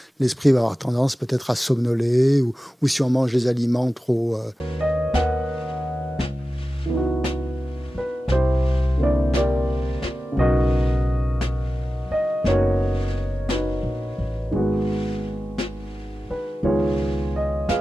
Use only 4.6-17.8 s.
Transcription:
Already playing: upright bass D#2, grand piano C#3 G#3 B3 C#4 D#4 F#4 A#4 B4 C#5
4.81 grand piano D#5
5.13 upright bass D#2, grand piano A#4 B4 F#5, brush sweep, snare, hi-hat pedal
6.19 upright bass C#2, brush sweep, snare
6.86 grand piano E3 B3
6.93 grand piano D#4 F#4
7.24 brush sweep, snare, hi-hat pedal
7.95 grand piano B4, muted upright bass stroke
8.28 upright bass C2, brush sweep, snare
8.32 grand piano E4 G4 C5
8.97 grand piano D3 A#3 C4
9.02 grand piano E4 D5
9.33 grand piano G4 A#4 D5, brush sweep, snare, hi-hat pedal
10.02 muted upright bass stroke, snare
10.32 grand piano C#3 F#3
10.37 upright bass B1, grand piano B3 F#4 A#4 D#5, brush sweep
10.43 grand piano D#4
11.41 brush sweep, snare, hi-hat pedal
12.11 grand piano D#5, muted upright bass stroke
12.44 upright bass F#1, grand piano B3 C#4 D#4 C#5, brush sweep, snare
12.48 grand piano F#4 A#4
13.49 grand piano B4, brush sweep, snare, hi-hat pedal
13.53 grand piano D#4 F#4
13.83 upright bass A#1
14.18 upright bass A1
14.51 upright bass G#1, grand piano D#3 G#3 B3, brush sweep
14.56 grand piano F#4
15.58 brush sweep, snare, hi-hat pedal
16.30 grand piano B4, muted upright bass stroke
16.63 upright bass C#2, grand piano D#3 G#3 B3 F4 C#5, brush sweep
16.67 grand piano G#4
17.36 grand piano D#5
17.68 upright bass F2, grand piano G#4 B4 F5, brush sweep, snare, hi-hat pedal

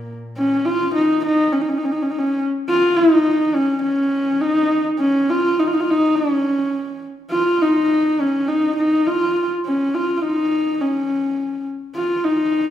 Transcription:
Already playing: cello A#2, horsehead fiddle A#3
0.38 horsehead fiddle C#4
0.65 horsehead fiddle F4
0.95 horsehead fiddle D#4
1.26 horsehead fiddle D#4
1.52 horsehead fiddle C#4
1.61 horsehead fiddle D#4
1.69 horsehead fiddle C#4
1.77 horsehead fiddle D#4
1.85 horsehead fiddle C#4
1.92 horsehead fiddle D#4
2.02 horsehead fiddle C#4
2.11 horsehead fiddle D#4
2.19 horsehead fiddle C#4
2.69 horsehead fiddle F4
2.97 horsehead fiddle D#4
3.54 horsehead fiddle C#4
3.83 horsehead fiddle C#4
4.41 horsehead fiddle D#4
4.99 horsehead fiddle C#4
5.29 horsehead fiddle F4
5.59 horsehead fiddle D#4
5.67 horsehead fiddle F4
5.73 horsehead fiddle D#4
5.80 horsehead fiddle F4
5.90 horsehead fiddle D#4
6.15 horsehead fiddle C#4
7.31 horsehead fiddle F4
7.61 horsehead fiddle D#4
8.21 horsehead fiddle C#4
8.48 horsehead fiddle D#4
8.77 horsehead fiddle D#4
9.07 horsehead fiddle F4
9.66 horsehead fiddle C#4
9.94 horsehead fiddle F4
10.17 horsehead fiddle F4
10.22 horsehead fiddle D#4
10.81 horsehead fiddle C#4
11.95 horsehead fiddle F4
12.24 horsehead fiddle D#4

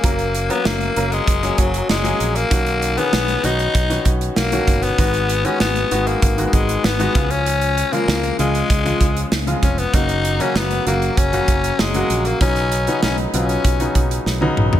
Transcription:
Already playing: tenor saxophone A#3
0.03 fingered electric bass F#1, grand piano F#3 A#3 C#4 A#4, kick, closed hi-hat
0.19 closed hi-hat
0.35 closed hi-hat
0.49 grand piano F#3 A#3 C#4 A#4, tenor saxophone B3, closed hi-hat
0.65 fingered electric bass F#1, tenor saxophone A#3, snare
0.81 closed hi-hat
0.96 fingered electric bass F#1, grand piano F#3 A#3 C#4 A#4, closed hi-hat
1.12 tenor saxophone G#3, closed hi-hat
1.27 fingered electric bass F#1, kick, closed hi-hat
1.43 grand piano F#3 A#3 C#4 G#4, closed hi-hat
1.58 fingered electric bass F#1, tenor saxophone F#3, kick, closed hi-hat
1.74 closed hi-hat
1.89 fingered electric bass F#1, tenor saxophone G#3, snare
2.04 grand piano F#3 A#3 C#4 G#4, closed hi-hat
2.20 fingered electric bass A#1, closed hi-hat
2.35 tenor saxophone A#3, closed hi-hat
2.50 fingered electric bass B1, grand piano B2 D#3 C#4 F#4, kick, closed hi-hat
2.66 closed hi-hat
2.82 closed hi-hat
2.97 grand piano D#3 B3 C#4 G#4, tenor saxophone B3, closed hi-hat
3.13 fingered electric bass B1, snare
3.28 closed hi-hat
3.43 fingered electric bass B1, grand piano D#3 B3 C#4 F#4, tenor saxophone D#4, closed hi-hat
3.59 closed hi-hat
3.75 fingered electric bass B1, kick, closed hi-hat
3.90 grand piano D#3 B3 C#4 F#4, closed hi-hat
4.05 fingered electric bass B1, kick, closed hi-hat
4.21 closed hi-hat
4.36 fingered electric bass B1, tenor saxophone A#3, snare
4.52 grand piano B2 D#3 C#4 F#4, closed hi-hat
4.67 fingered electric bass G1, kick, closed hi-hat
4.83 tenor saxophone B3, closed hi-hat
4.98 fingered electric bass G#1, grand piano D#3 G#3 B3 F#4, kick, closed hi-hat
5.14 closed hi-hat
5.29 closed hi-hat
5.44 grand piano D#3 G#3 B3 F#4, tenor saxophone C#4, closed hi-hat
5.60 fingered electric bass G#1, tenor saxophone B3, snare
5.75 closed hi-hat
5.91 fingered electric bass G#1, grand piano D#3 G#3 B3 F#4, closed hi-hat
6.07 tenor saxophone A#3, closed hi-hat
6.22 fingered electric bass G#1, kick, closed hi-hat
6.37 grand piano D#3 G#3 A#3 F#4, closed hi-hat
6.45 tenor saxophone A#3, grand piano B3
6.53 fingered electric bass G#1, tenor saxophone G#3, kick, closed hi-hat
6.69 closed hi-hat
6.84 fingered electric bass G#1, tenor saxophone B3, snare
6.99 grand piano D#3 G#3 B3 F#4, closed hi-hat
7.15 fingered electric bass C#2, grand piano C#3 F3 G#3 F4, kick, closed hi-hat
7.30 tenor saxophone C#4, closed hi-hat
7.46 closed hi-hat
7.61 closed hi-hat
7.78 closed hi-hat
7.92 grand piano C#3 F3 G#3 F4, tenor saxophone A#3, closed hi-hat
8.08 fingered electric bass C#2, snare
8.23 closed hi-hat
8.39 fingered electric bass C#2, grand piano C#3 F3 G#3 F4, tenor saxophone G#3, closed hi-hat
8.55 closed hi-hat
8.70 fingered electric bass C#2, kick, closed hi-hat
8.85 grand piano C#3 F3 G#3 F4, closed hi-hat
9.01 fingered electric bass C#2, kick, closed hi-hat
9.17 closed hi-hat
9.32 fingered electric bass C#2, snare
9.47 grand piano C#3 F3 G#3 F4, closed hi-hat
9.63 fingered electric bass F1, tenor saxophone C#4, kick, closed hi-hat
9.78 tenor saxophone B3, closed hi-hat
9.93 fingered electric bass F#1, grand piano C#3 F#3 A#3 F#4, tenor saxophone D#4, kick, closed hi-hat
10.09 closed hi-hat
10.25 closed hi-hat
10.40 grand piano C#3 F#3 A#3 F#4, tenor saxophone C#4, closed hi-hat
10.55 fingered electric bass F#1, tenor saxophone B3, snare
10.71 closed hi-hat
10.86 fingered electric bass F#1, grand piano C#3 F#3 A#3 F#4, tenor saxophone A#3, closed hi-hat
11.02 closed hi-hat
11.17 fingered electric bass F#1, tenor saxophone C#4, kick, closed hi-hat
11.33 grand piano C#3 F#3 A#3 F#4, closed hi-hat
11.48 fingered electric bass F#1, kick, closed hi-hat
11.64 closed hi-hat
11.79 fingered electric bass F#1, tenor saxophone G#3, snare
11.94 grand piano C#3 F#3 A#3 F#4, closed hi-hat
12.10 fingered electric bass A#1, closed hi-hat
12.25 tenor saxophone A#3, closed hi-hat
12.41 fingered electric bass B1, grand piano C#3 F#3 B3 D#4, tenor saxophone C#4, kick, closed hi-hat
12.56 closed hi-hat
12.72 closed hi-hat
12.87 grand piano C#3 F#3 B3 D#4, closed hi-hat
13.03 fingered electric bass B1, tenor saxophone C#4, snare
13.18 closed hi-hat
13.33 fingered electric bass B1, grand piano C#3 F#3 B3 F4, tenor saxophone C#4, closed hi-hat
13.49 closed hi-hat
13.64 fingered electric bass B1, kick, closed hi-hat
13.79 grand piano C#3 F#3 B3 D#4, closed hi-hat
13.95 fingered electric bass B1, kick, closed hi-hat
14.11 closed hi-hat
14.26 fingered electric bass B1, snare
14.41 grand piano C#3 F#3 B3 D#4, high tom
14.57 fingered electric bass A#1, mid tom
14.73 floor tom

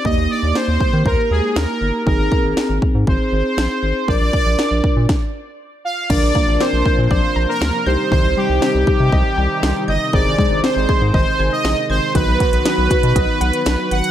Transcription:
0.05 analog synth bass D#2, synth keys A#3 D#4 G4, analog polysynth D#5, kick
0.18 analog synth bass D#2
0.30 analog polysynth D5
0.43 analog synth bass D#2
0.55 analog polysynth C5, snare
0.68 analog synth bass D#2
0.80 kick
0.93 analog synth bass D#3
1.06 analog synth bass D#2, analog polysynth A#4, kick
1.31 analog synth bass D#2, analog polysynth G#4
1.56 analog synth bass D#2, analog polysynth A#4, snare
1.81 analog synth bass G1
2.07 analog synth bass G#1, synth keys C4 D#4 G#4, analog polysynth A#4, kick
2.19 analog synth bass G#1
2.32 kick
2.44 analog synth bass G#1
2.57 snare
2.70 analog synth bass G#1
2.82 kick
2.95 analog synth bass G#2
3.07 analog synth bass G#1, analog polysynth C5, kick
3.33 analog synth bass G#1
3.58 analog synth bass A#1, snare
3.83 analog synth bass G#1
4.08 analog synth bass A#1, synth keys D4 F4 A#4, analog polysynth D5, kick
4.21 analog synth bass A#1
4.33 kick
4.46 analog synth bass A#1
4.59 snare
4.71 analog synth bass A#1
4.84 kick
4.97 analog synth bass A#2
5.09 kick, snare
5.85 analog polysynth F5
6.10 analog synth bass A#1, analog synth pad C3 F3 A#3 D4, synth arpeggio sound D3, synth keys D4 F4 A#4, analog polysynth D5, kick, crash
6.23 analog synth bass A#1
6.35 synth arpeggio sound A#3, kick
6.48 analog synth bass A#1
6.60 synth arpeggio sound C4, analog polysynth C5, snare
6.73 analog synth bass A#1
6.85 synth arpeggio sound F4, kick
6.98 analog synth bass A#2
7.11 analog synth bass A#1, analog polysynth C5, synth arpeggio sound D5, kick
7.36 analog synth bass A#1, synth arpeggio sound A#5
7.49 analog polysynth A#4
7.61 analog synth bass D2, synth arpeggio sound C6, snare
7.86 analog synth bass C2, analog synth pad D#3 G3 D#4, synth keys D#4 G4 C5, analog polysynth C5, synth arpeggio sound G6
8.12 analog synth bass C2, synth arpeggio sound D#3, analog polysynth C5, kick
8.24 analog synth bass C2
8.37 synth arpeggio sound G3, analog polysynth G4
8.50 analog synth bass C2
8.62 synth arpeggio sound C4, snare
8.75 analog synth bass C2
8.87 synth arpeggio sound G4, kick
9.00 analog synth bass C3
9.12 analog synth bass C2, synth arpeggio sound D#5, kick
9.38 analog synth bass C2, synth arpeggio sound G5
9.63 analog synth bass C2, synth arpeggio sound C6, snare
9.88 analog synth bass G1, analog polysynth D#5, synth arpeggio sound G6
10.13 analog synth bass G#1, synth arpeggio sound D#3, analog synth pad G#3, synth keys D#4 G#4 C5, analog polysynth D5, kick
10.26 analog synth bass G#1
10.38 synth arpeggio sound G#3, kick
10.51 analog synth bass G#1
10.64 synth arpeggio sound C4, analog polysynth C5, snare
10.76 analog synth bass G#1
10.89 synth arpeggio sound G#4, kick
11.02 analog synth bass G#2
11.14 analog synth bass G#1, analog polysynth C5, synth arpeggio sound D#5, kick
11.39 analog synth bass G#1, synth arpeggio sound G#5
11.52 analog polysynth D#5
11.64 analog synth bass A#1, synth arpeggio sound C6, snare
11.90 analog synth bass G#1, analog polysynth C5, synth arpeggio sound G#6
12.15 analog synth bass B1, synth arpeggio sound D#3, analog synth pad F#3 B3 F#4, synth keys D#4 F#4 B4, analog polysynth B4, kick, closed hi-hat
12.28 analog synth bass B1
12.40 synth arpeggio sound F#3, analog polysynth B4, kick, closed hi-hat
12.53 analog synth bass B1, closed hi-hat
12.65 synth arpeggio sound B3, snare, closed hi-hat
12.78 analog synth bass B1
12.90 synth arpeggio sound F#4, kick, closed hi-hat
13.03 analog synth bass B2, closed hi-hat
13.16 analog synth bass B1, synth arpeggio sound D#5, kick, closed hi-hat
13.41 analog synth bass B1, synth arpeggio sound F#5, closed hi-hat
13.53 closed hi-hat
13.66 analog synth bass B1, synth arpeggio sound B5, snare, closed hi-hat
13.91 analog synth bass G#1, analog polysynth F#5, synth arpeggio sound F#6, closed hi-hat
14.04 closed hi-hat

